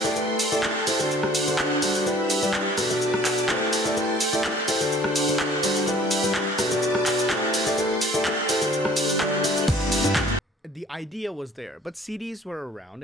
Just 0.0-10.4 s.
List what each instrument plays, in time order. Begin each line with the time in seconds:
Already playing: string machine A4 G5 C6
0.04 grand piano A3 E4 G4 A4 D5, cabasa
0.16 grand piano A3 E4 G4 A4 B4, cabasa
0.39 open hi-hat, cabasa
0.52 grand piano A3 E4 G4 A4 D5, cabasa
0.63 clap, cabasa
0.87 grand piano E4 G4 A4 C5, open hi-hat, cabasa
0.99 grand piano D3 D4 F#4 A4 C5, cabasa
1.11 string machine D4 C5 F#5, cabasa
1.23 cross-stick
1.35 open hi-hat, cabasa
1.47 grand piano D3 D4 F#4 A4 C5, cabasa
1.59 clap, cabasa
1.82 grand piano G3 D4 F#4 A4 C5, open hi-hat, cabasa
1.95 cabasa
2.06 grand piano G3 D4 E4 G4 B4, string machine G4 E5 B5, cabasa
2.30 open hi-hat, cabasa
2.42 grand piano G3 D4 E4 G4 B4, cabasa
2.54 clap, cabasa
2.78 grand piano B2 D4 F#4 A4 B4, string machine B4 A5 D6, cross-stick, open hi-hat, cabasa
2.90 grand piano B2 D4 F#4 A4 D5, cabasa
3.02 cabasa
3.14 cross-stick
3.25 clap, open hi-hat, cabasa
3.38 cabasa
3.49 grand piano A3 E4 G4 A4 C5, clap, cabasa
3.73 string machine A4 G5 C6, open hi-hat, cabasa
3.85 grand piano A3 E4 G4 A4 D5, cabasa
3.97 grand piano A3 E4 G4 A4 B4, cabasa
4.20 open hi-hat, cabasa
4.33 grand piano A3 E4 G4 A4 D5, cabasa
4.44 clap, cabasa
4.68 grand piano E4 G4 A4 C5, open hi-hat, cabasa
4.80 grand piano D3 D4 F#4 A4 C5, cabasa
4.92 string machine D4 C5 F#5, cabasa
5.04 cross-stick
5.16 open hi-hat, cabasa
5.28 grand piano D3 D4 F#4 A4 C5, cabasa
5.40 clap, cabasa
5.63 grand piano G3 D4 F#4 A4 C5, open hi-hat, cabasa
5.76 cabasa
5.87 grand piano G3 D4 E4 G4 B4, string machine G4 E5 B5, cabasa
6.11 open hi-hat, cabasa
6.23 grand piano G3 D4 E4 G4 B4, cabasa
6.35 clap, cabasa
6.58 grand piano B2 D4 F#4 A4 B4, string machine B4 A5 D6, cross-stick, open hi-hat, cabasa
6.71 grand piano B2 D4 F#4 A4 D5, cabasa
6.82 cabasa
6.95 cross-stick
7.06 clap, open hi-hat, cabasa
7.19 cabasa
7.30 grand piano A3 E4 G4 A4 C5, clap, cabasa
7.54 string machine A4 G5 C6, open hi-hat, cabasa
7.66 grand piano A3 E4 G4 A4 D5, cabasa
7.78 grand piano A3 E4 G4 A4 B4, cabasa
8.01 open hi-hat, cabasa
8.14 grand piano A3 E4 G4 A4 D5, cabasa
8.25 clap, cabasa
8.49 grand piano E4 G4 A4 C5, open hi-hat, cabasa
8.61 grand piano D3 D4 F#4 A4 C5, cabasa
8.73 string machine D4 C5 F#6, swell, cabasa
8.85 cross-stick
8.96 open hi-hat, cabasa
9.09 cabasa
9.20 grand piano D3 D4 F#4 A4 D5, clap, cabasa
9.44 grand piano G3 D4 F#4 A4 E5, open hi-hat, cabasa
9.57 cabasa
9.68 fm bass G1, grand piano G3 D4 E4 G4 B4, string machine G4 E5 B5, kick, closed hi-hat, crash, downlifter, cabasa
9.80 closed hi-hat
9.92 closed hi-hat, open hi-hat, cabasa
10.04 fm bass G2, grand piano G3 D4 E4 G4 B4, closed hi-hat, cabasa
10.16 kick, snare, clap, closed hi-hat, cabasa
10.28 closed hi-hat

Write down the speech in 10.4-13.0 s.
the idea was there. But CDs were around,